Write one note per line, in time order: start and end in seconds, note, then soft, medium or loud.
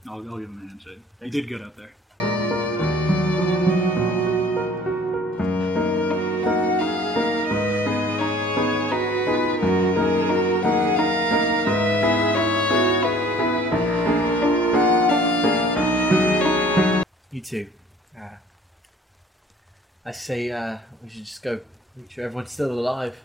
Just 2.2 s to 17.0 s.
2.20 2.78 A#2 soft
2.20 2.69 G#3 soft
2.20 2.39 A#4 soft
2.20 2.80 D5 medium
2.39 2.84 F4 soft
2.51 2.78 F4 soft
2.51 2.78 A#4 soft
2.80 5.34 D#2 soft
2.80 5.00 F#4 soft
2.80 3.70 D5 medium
3.09 3.56 F#3 soft
3.38 3.68 F3 soft
3.66 4.15 F#3 soft
3.66 4.57 D#5 soft
3.97 4.45 A#2 soft
4.27 4.74 F#4 soft
4.56 5.03 A#4 soft
4.86 5.29 F#4 soft
5.14 5.39 A#4 soft
5.38 5.74 F#2 soft
5.38 6.45 A#4 medium
5.75 6.42 A#3 soft
5.75 6.42 D#4 soft
5.75 6.42 A#4 soft
6.09 6.63 D#4 soft
6.09 6.82 F#4 soft
6.43 7.12 A#3 soft
6.43 7.12 D#4 soft
6.43 7.13 A#4 soft
6.43 6.80 F#5 medium
6.78 7.33 D#4 soft
6.78 7.16 G#4 soft
6.78 7.47 F5 medium
7.15 7.47 A#3 soft
7.15 7.47 D#4 soft
7.15 7.53 A#4 soft
7.15 7.48 A#4 soft
7.48 7.84 G#2 soft
7.48 7.87 B4 medium
7.48 8.21 D#5 medium
7.86 8.52 B3 soft
7.86 8.52 D#4 soft
7.86 8.93 G#4 medium
7.86 8.53 G#4 soft
8.19 8.73 D#4 soft
8.19 8.92 C#5 medium
8.56 9.23 B3 soft
8.56 9.23 D#4 soft
8.56 9.23 G#4 soft
8.91 9.44 D#4 soft
8.91 9.30 F#4 soft
8.91 9.60 B4 medium
9.27 9.58 B3 soft
9.27 9.58 D#4 soft
9.27 9.62 F4 soft
9.27 9.59 G#4 soft
9.60 9.96 F#2 soft
9.60 9.95 F#4 medium
9.60 10.64 A#4 medium
9.96 10.60 A#3 soft
9.96 10.60 D#4 soft
9.96 10.32 G#4 soft
9.96 10.60 A#4 soft
10.30 10.80 D#4 soft
10.30 10.64 F#4 soft
10.62 11.29 A#3 soft
10.62 11.29 D#4 soft
10.62 11.00 G#4 medium
10.62 11.29 A#4 soft
10.62 10.97 F#5 medium
10.96 11.50 D#4 medium
10.96 11.70 A#4 medium
10.96 11.66 F5 medium
11.31 11.63 A#3 soft
11.31 11.64 D#4 soft
11.31 11.64 A#4 soft
11.67 12.01 G#2 medium
11.67 12.05 B4 medium
11.67 12.36 E5 medium
12.02 12.67 B3 soft
12.02 12.67 E4 soft
12.02 12.67 G#4 soft
12.02 12.39 G#4 medium
12.35 12.87 E4 medium
12.35 12.71 E4 medium
12.35 13.06 C#5 medium
12.70 13.34 B3 soft
12.70 13.34 E4 soft
12.70 13.07 F#4 medium
12.70 13.34 G#4 soft
13.03 13.54 E4 medium
13.03 13.42 G#4 medium
13.03 13.72 B4 medium
13.39 13.69 B3 soft
13.39 13.70 E4 soft
13.39 13.75 E4 medium
13.39 13.70 G#4 soft
13.72 14.06 A#1 medium
13.72 14.43 D4 medium
13.72 14.77 A#4 medium
14.06 14.70 A#3 soft
14.06 14.71 D4 soft
14.06 14.71 G#4 soft
14.42 14.92 D4 medium
14.42 15.11 F4 medium
14.73 15.38 A#3 soft
14.73 15.38 D4 soft
14.73 15.38 G#4 soft
14.73 15.11 F#5 medium
15.09 15.77 D4 medium
15.09 15.61 D4 medium
15.09 15.77 F5 medium
15.44 15.74 A#3 soft
15.44 15.74 D4 soft
15.44 15.74 G#4 soft
15.76 16.09 B1 medium
15.76 16.13 D#4 medium
15.76 16.43 D#5 medium
16.11 16.72 F#3 soft
16.11 16.73 D#4 soft
16.11 16.73 F#4 soft
16.11 17.03 G#4 medium
16.42 16.94 D#4 medium
16.42 17.03 C#5 medium
16.77 17.03 F#3 soft
16.77 17.03 D#4 soft
16.77 17.03 F#4 soft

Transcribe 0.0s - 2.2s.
I'll, I'll give him a handshake. You did good out there.